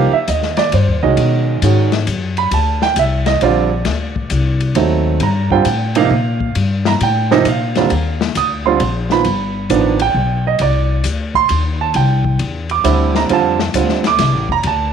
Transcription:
0.00 0.11 C2 medium
0.00 0.11 F3 medium
0.00 0.11 A#3 medium
0.00 0.11 D#4 medium
0.00 0.11 G4 medium
0.00 0.13 F5 medium
0.13 0.28 E5 medium
0.13 muted upright bass stroke soft
0.28 0.72 D#2 medium
0.28 0.58 D#5 medium
0.28 hi-hat pedal soft
0.28 ride medium
0.43 snare soft
0.57 0.72 D5 medium
0.57 snare soft
0.57 ride soft
0.72 0.89 G2 medium
0.72 1.03 C5 medium
0.72 ride medium
0.88 1.02 D#2 medium
1.03 1.17 C2 medium
1.03 1.60 D#3 medium
1.03 1.60 G#3 medium
1.03 1.60 C#4 medium
1.03 1.60 F#4 medium
1.03 2.03 D#5 medium
1.17 1.61 B2 medium
1.17 ride medium
1.62 2.06 G#2 medium
1.62 1.90 D#3 medium
1.62 1.90 G#3 medium
1.62 1.90 C#4 medium
1.62 1.91 F#4 medium
1.62 hi-hat pedal medium
1.62 ride medium
1.92 snare soft
1.92 ride soft
2.07 2.51 F#2 medium
2.07 hi-hat pedal medium
2.07 ride medium
2.37 2.52 B5 medium
2.37 ride soft
2.51 2.95 D2 medium
2.51 2.82 A5 medium
2.51 ride medium
2.82 2.97 G5 medium
2.82 snare soft
2.96 3.40 C2 medium
2.96 3.27 E5 medium
2.96 hi-hat pedal soft
2.96 ride medium
3.26 3.41 D#5 medium
3.26 snare soft
3.26 ride soft
3.41 3.85 A#1 medium
3.41 3.69 D3 medium
3.41 3.69 G3 medium
3.41 3.69 C4 medium
3.41 3.70 F4 medium
3.41 4.73 D5 medium
3.41 ride medium
3.85 4.30 D2 medium
3.85 snare soft
3.85 ride medium
4.16 kick medium
4.30 4.75 C2 medium
4.30 hi-hat pedal medium
4.30 ride medium
4.60 ride soft
4.75 5.19 D#2 medium
4.75 5.21 F#3 medium
4.75 5.21 A3 medium
4.75 5.21 C4 medium
4.75 5.21 D#4 medium
4.75 ride medium
5.20 5.64 G2 medium
5.20 5.51 A#5 medium
5.20 ride medium
5.51 5.64 D3 medium
5.51 5.65 G3 medium
5.51 5.65 C4 medium
5.51 5.65 F4 medium
5.51 5.93 G5 medium
5.51 kick medium
5.65 6.09 A2 medium
5.65 hi-hat pedal medium
5.65 ride medium
5.95 6.09 C3 medium
5.95 6.09 F3 medium
5.95 6.10 A#3 medium
5.95 6.10 D#4 medium
5.95 6.52 F5 medium
5.95 ride medium
6.10 6.54 A#2 medium
6.41 kick medium
6.55 6.99 G2 medium
6.55 ride medium
6.85 7.01 A#5 medium
6.85 snare medium
7.01 7.44 A2 medium
7.01 7.44 G5 medium
7.01 ride medium
7.31 7.44 C3 medium
7.31 7.44 F3 medium
7.31 7.44 A#3 medium
7.31 7.45 D#4 medium
7.31 snare soft
7.45 7.89 A#2 medium
7.45 8.18 F5 medium
7.45 hi-hat pedal medium
7.45 ride medium
7.75 7.89 D#2 medium
7.75 7.89 D3 medium
7.75 7.89 G3 medium
7.75 7.89 C4 medium
7.75 7.90 F4 medium
7.75 snare soft
7.75 ride soft
7.90 8.34 D#2 medium
7.90 ride medium
8.21 snare medium
8.35 8.79 D2 medium
8.35 8.65 D#6 medium
8.35 hi-hat pedal medium
8.35 ride medium
8.66 8.79 D3 medium
8.66 8.79 G3 medium
8.66 8.79 C4 medium
8.66 8.79 F4 medium
8.66 9.07 C6 medium
8.80 9.24 A#1 medium
8.80 ride medium
9.10 9.24 D#3 medium
9.10 9.24 F3 medium
9.10 9.24 B3 medium
9.10 9.24 F4 medium
9.10 9.67 B5 medium
9.10 snare soft
9.24 9.69 G1 medium
9.24 ride medium
9.69 10.13 A1 medium
9.69 9.97 D#3 medium
9.69 9.97 F3 medium
9.69 9.97 B3 medium
9.69 9.97 D4 medium
9.69 hi-hat pedal medium
9.69 ride medium
10.00 10.43 G5 medium
10.00 ride medium
10.14 10.58 B1 medium
10.47 10.60 D#5 medium
10.59 11.03 C2 medium
10.59 11.02 D5 medium
10.59 ride medium
11.04 11.48 D2 medium
11.04 hi-hat pedal medium
11.04 ride medium
11.35 11.77 C6 loud
11.35 kick soft
11.49 11.93 D#2 medium
11.49 ride medium
11.81 11.95 A5 medium
11.94 12.38 C2 medium
11.94 12.37 G5 medium
11.94 ride medium
12.24 kick medium
12.39 12.83 E2 medium
12.39 ride medium
12.69 13.12 D6 medium
12.69 ride soft
12.84 13.28 D2 medium
12.84 13.28 D3 medium
12.84 13.28 G3 medium
12.84 13.29 C4 medium
12.84 13.29 E4 medium
12.84 hi-hat pedal medium
12.84 ride medium
13.15 13.30 A#5 medium
13.15 snare soft
13.29 13.73 F2 medium
13.29 13.57 D3 medium
13.29 13.57 G3 medium
13.29 13.57 C4 medium
13.29 13.57 F4 medium
13.29 13.73 A5 medium
13.29 ride medium
13.59 snare soft
13.74 14.18 D2 medium
13.74 14.02 D3 medium
13.74 14.02 G3 soft
13.74 14.02 C4 soft
13.74 14.02 F4 medium
13.74 hi-hat pedal medium
13.74 ride medium
13.89 snare soft
14.04 14.47 D6 loud
14.04 snare soft
14.04 ride soft
14.19 14.34 C2 medium
14.19 snare soft
14.19 ride medium
14.34 14.49 A1 medium
14.49 14.63 F1 medium
14.49 14.65 A#5 loud
14.49 kick soft
14.63 14.93 D2 medium
14.63 14.93 A5 medium
14.63 ride medium

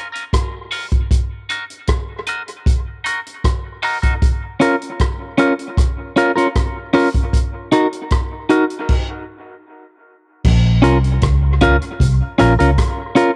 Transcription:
0.12 0.24 C#4 medium
0.12 0.24 F4 medium
0.12 0.23 A#4 medium
0.12 closed hi-hat soft
0.33 kick medium
0.33 cross-stick loud
0.33 closed hi-hat medium
0.71 0.85 C#4 medium
0.71 0.85 F4 medium
0.71 0.86 A#4 medium
0.71 open hi-hat medium
0.92 kick medium
0.92 closed hi-hat medium
1.11 kick loud
1.11 closed hi-hat medium
1.49 1.63 D#4 medium
1.49 1.63 F#4 medium
1.49 1.64 A#4 medium
1.49 closed hi-hat medium
1.70 closed hi-hat soft
1.87 kick medium
1.87 cross-stick loud
1.87 closed hi-hat medium
2.27 2.41 D#4 medium
2.27 2.42 F#4 medium
2.27 2.42 A#4 medium
2.27 closed hi-hat medium
2.48 closed hi-hat soft
2.66 kick loud
2.66 closed hi-hat medium
3.04 3.18 D#4 medium
3.04 3.19 F#4 medium
3.04 3.19 A#4 medium
3.04 closed hi-hat medium
3.27 closed hi-hat medium
3.44 kick medium
3.44 cross-stick loud
3.44 closed hi-hat medium
3.82 3.97 D#4 medium
3.82 3.97 F#4 medium
3.82 3.97 A#4 loud
3.82 open hi-hat medium
4.02 4.13 D#4 soft
4.02 4.13 F#4 soft
4.02 4.13 A#4 medium
4.02 kick medium
4.02 closed hi-hat medium
4.22 kick loud
4.22 closed hi-hat medium
4.60 4.74 C#4 medium
4.60 4.75 F4 medium
4.60 4.75 A#4 medium
4.60 closed hi-hat medium
4.82 closed hi-hat soft
4.99 kick medium
4.99 cross-stick loud
4.99 closed hi-hat medium
5.38 5.52 C#4 medium
5.38 5.53 F4 medium
5.38 5.53 A#4 medium
5.38 closed hi-hat medium
5.59 closed hi-hat soft
5.77 kick loud
5.77 cross-stick medium
5.77 closed hi-hat medium
6.16 6.30 C#4 medium
6.16 6.31 F4 medium
6.16 6.31 A#4 medium
6.16 closed hi-hat medium
6.36 6.47 C#4 medium
6.36 6.47 F4 medium
6.36 6.46 A#4 medium
6.36 closed hi-hat medium
6.55 kick medium
6.55 cross-stick loud
6.55 closed hi-hat medium
6.93 7.08 C#4 medium
6.93 7.08 F4 loud
6.93 7.08 A#4 loud
6.93 open hi-hat medium
7.14 kick medium
7.14 closed hi-hat soft
7.33 kick loud
7.33 closed hi-hat medium
7.72 7.86 D#4 medium
7.72 7.86 F#4 medium
7.72 7.87 A#4 medium
7.72 closed hi-hat medium
7.93 closed hi-hat soft
8.10 kick loud
8.10 cross-stick loud
8.10 closed hi-hat medium
8.50 8.64 D#4 medium
8.50 8.64 F#4 medium
8.50 8.64 A#4 medium
8.50 closed hi-hat medium
8.70 closed hi-hat soft
8.89 kick loud
8.89 crash medium
10.45 10.84 A#1 loud
10.45 kick loud
10.45 crash loud
10.82 11.19 C2 medium
10.82 10.97 C#4 medium
10.82 10.97 F4 medium
10.82 10.97 A#4 medium
10.82 closed hi-hat medium
11.04 closed hi-hat soft
11.22 11.78 C#2 medium
11.22 kick loud
11.22 cross-stick loud
11.22 closed hi-hat medium
11.61 11.75 C#4 medium
11.61 11.75 F4 medium
11.61 11.76 A#4 loud
11.61 kick loud
11.61 closed hi-hat medium
11.82 closed hi-hat soft
12.00 12.19 C2 medium
12.00 kick loud
12.00 closed hi-hat medium
12.38 12.58 A#1 medium
12.38 12.52 C#4 medium
12.38 12.53 F4 medium
12.38 12.53 A#4 medium
12.38 closed hi-hat medium
12.59 12.77 C#2 loud
12.59 12.70 C#4 medium
12.59 12.69 F4 medium
12.59 12.69 A#4 medium
12.59 closed hi-hat medium
12.78 kick loud
12.78 cross-stick loud
12.78 closed hi-hat medium
13.15 13.30 C#4 medium
13.15 13.30 F4 medium
13.15 13.31 A#4 loud
13.15 closed hi-hat medium

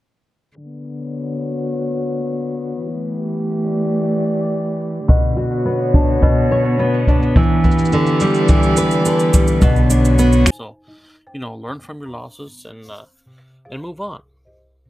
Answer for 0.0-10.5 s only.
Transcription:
0.56 2.83 D3 medium
0.56 shaker soft
0.68 3.73 B3 medium
0.68 shaker soft
0.84 shaker medium
0.98 shaker soft
1.04 2.82 C#5 medium
1.13 2.82 F#4 medium
1.13 shaker soft
1.27 shaker soft
1.41 shaker medium
1.69 shaker soft
1.98 shaker medium
2.26 shaker soft
2.40 shaker soft
2.54 shaker medium
2.82 5.08 E3 medium
2.82 shaker soft
2.91 5.07 A3 medium
2.96 shaker soft
3.10 shaker medium
3.18 5.08 G4 medium
3.25 shaker soft
3.39 shaker soft
3.53 shaker soft
3.67 5.08 D5 medium
3.67 shaker medium
3.81 shaker soft
3.95 shaker soft
4.10 shaker soft
4.24 shaker medium
4.38 shaker soft
4.52 shaker soft
4.66 shaker soft
4.80 shaker medium
4.94 shaker soft
5.08 6.21 B2 medium
5.08 7.35 D3 medium
5.08 kick loud
5.08 shaker soft
5.23 10.51 B3 medium
5.23 shaker soft
5.37 7.41 F#4 medium
5.37 shaker medium
5.45 7.36 F#4 medium
5.52 shaker soft
5.62 6.79 B3 medium
5.62 7.36 C#5 medium
5.66 shaker soft
5.80 shaker soft
5.94 7.07 D4 medium
5.94 kick loud
5.94 shaker medium
6.08 shaker soft
6.22 7.41 B2 medium
6.22 kick loud
6.22 shaker soft
6.37 shaker soft
6.51 7.41 C#5 medium
6.51 shaker medium
6.65 shaker soft
6.79 7.64 B3 medium
6.79 shaker soft
6.94 shaker soft
7.07 8.21 D4 medium
7.07 kick medium
7.07 shaker medium
7.22 shaker soft
7.36 8.48 E3 medium
7.36 9.62 E3 medium
7.36 kick loud
7.36 shaker soft
7.43 shaker soft
7.64 10.19 B3 medium
7.64 9.62 G4 medium
7.64 kick medium
7.64 shaker soft
7.71 shaker soft
7.78 shaker soft
7.85 shaker medium
7.92 9.05 D3 medium
7.92 shaker soft
8.05 9.62 D5 medium
8.05 shaker soft
8.20 9.33 G3 medium
8.20 shaker medium
8.34 shaker soft
8.48 9.68 E3 medium
8.48 kick loud
8.48 shaker soft
8.63 shaker soft
8.77 10.51 B4 medium
8.77 shaker medium
8.91 shaker soft
9.05 10.18 D3 medium
9.05 shaker soft
9.19 shaker soft
9.34 9.68 G3 medium
9.34 kick loud
9.34 shaker medium
9.48 shaker soft
9.62 10.51 B1 medium
9.62 10.51 B2 medium
9.62 10.51 D3 medium
9.62 kick loud
9.62 shaker soft
9.76 shaker soft
9.83 10.51 C#5 medium
9.90 10.51 D4 medium
9.90 10.51 F#4 medium
9.90 shaker medium
10.05 shaker soft
10.19 10.51 B3 medium
10.19 shaker soft
10.33 shaker soft
10.46 10.51 F#4 medium
10.46 finger snap medium
10.46 kick loud
10.46 shaker medium

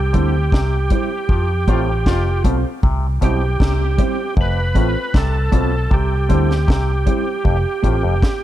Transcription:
0.00 0.11 C2 medium
0.00 2.43 G4 medium
0.13 0.50 D2 medium
0.13 0.37 D3 medium
0.13 0.31 G3 loud
0.13 0.30 C4 medium
0.13 0.31 C4 medium
0.13 0.30 E4 medium
0.13 0.32 E4 loud
0.13 0.30 G4 medium
0.13 0.30 C5 medium
0.13 kick medium
0.13 closed hi-hat medium
0.52 0.88 C2 medium
0.52 0.76 C3 medium
0.52 kick loud
0.52 snare loud
0.90 1.08 G3 medium
0.90 1.07 C4 medium
0.90 1.08 C4 medium
0.90 1.07 E4 medium
0.90 1.09 E4 medium
0.90 1.07 G4 medium
0.90 1.07 C5 medium
0.90 kick loud
0.90 closed hi-hat medium
1.29 1.65 F2 medium
1.29 1.53 F3 medium
1.29 1.47 F4 medium
1.29 kick loud
1.67 2.03 A1 medium
1.67 1.91 A2 medium
1.67 1.85 A3 medium
1.67 1.84 C4 medium
1.67 1.85 C4 medium
1.67 1.84 F4 medium
1.67 1.81 F4 loud
1.67 1.86 F4 medium
1.67 1.84 A4 medium
1.67 1.84 C5 loud
1.67 kick loud
1.67 closed hi-hat medium
2.06 2.42 F1 medium
2.06 2.30 F2 medium
2.06 2.62 F4 loud
2.06 kick loud
2.06 snare loud
2.44 2.63 B1 medium
2.44 2.57 B2 medium
2.44 2.62 A3 medium
2.44 2.60 C4 medium
2.44 2.62 C4 medium
2.44 2.61 F4 medium
2.44 2.62 F4 medium
2.44 2.61 A4 medium
2.44 2.61 C5 medium
2.44 kick medium
2.44 closed hi-hat medium
2.83 3.19 C2 loud
2.83 3.06 C3 medium
2.83 kick loud
3.21 3.57 B1 medium
3.21 3.45 B2 medium
3.21 3.39 G3 medium
3.21 3.38 C4 loud
3.21 3.39 C4 loud
3.21 3.38 E4 medium
3.21 3.40 E4 loud
3.21 3.38 G4 medium
3.21 4.35 G4 medium
3.21 3.38 C5 medium
3.21 kick medium
3.21 closed hi-hat medium
3.60 3.96 C2 medium
3.60 3.83 C3 medium
3.60 kick loud
3.60 snare loud
3.98 4.15 G3 medium
3.98 4.14 C4 medium
3.98 4.16 C4 medium
3.98 4.15 E4 medium
3.98 4.16 E4 medium
3.98 4.15 G4 medium
3.98 4.15 C5 loud
3.98 kick loud
3.98 closed hi-hat medium
4.37 4.73 F1 loud
4.37 4.60 F2 medium
4.37 kick loud
4.41 5.19 B4 loud
4.75 4.94 A1 medium
4.75 4.88 A2 medium
4.75 4.92 A3 medium
4.75 4.91 C4 medium
4.75 4.93 C4 medium
4.75 4.92 F4 medium
4.75 4.93 F4 loud
4.75 4.92 A4 medium
4.75 4.92 C5 loud
4.75 kick loud
4.75 closed hi-hat medium
5.14 5.50 C2 loud
5.14 5.37 C3 medium
5.14 5.95 A4 loud
5.14 kick loud
5.14 snare loud
5.52 5.88 B1 medium
5.52 5.75 B2 medium
5.52 5.69 A3 loud
5.52 5.68 C4 medium
5.52 5.70 C4 loud
5.52 5.69 F4 medium
5.52 5.70 F4 medium
5.52 5.69 A4 medium
5.52 5.69 C5 loud
5.52 kick loud
5.52 closed hi-hat medium
5.91 6.27 C2 loud
5.91 6.14 C3 loud
5.91 8.43 G4 medium
5.91 kick loud
6.29 6.65 D2 medium
6.29 6.53 D3 medium
6.29 6.46 G3 medium
6.29 6.46 C4 medium
6.29 6.47 C4 medium
6.29 6.46 E4 medium
6.29 6.47 E4 medium
6.29 6.46 G4 medium
6.29 6.46 C5 loud
6.29 kick medium
6.29 closed hi-hat medium
6.51 snare medium
6.68 7.04 C2 medium
6.68 6.91 C3 medium
6.68 kick loud
6.68 snare loud
7.06 7.23 G3 medium
7.06 7.22 C4 medium
7.06 7.24 C4 medium
7.06 7.23 E4 medium
7.06 7.24 E4 medium
7.06 7.23 G4 medium
7.06 7.23 C5 loud
7.06 kick medium
7.06 closed hi-hat medium
7.45 7.64 F1 loud
7.45 7.57 F2 medium
7.45 kick loud
7.83 8.02 A1 medium
7.83 7.96 A2 medium
7.83 8.00 A3 medium
7.83 7.99 C4 loud
7.83 8.01 C4 loud
7.83 7.99 F4 medium
7.83 8.01 F4 loud
7.83 8.00 A4 medium
7.83 8.00 C5 medium
7.83 kick loud
7.83 closed hi-hat medium
8.03 8.21 F1 medium
8.03 8.15 F2 medium
8.22 kick loud
8.22 snare loud

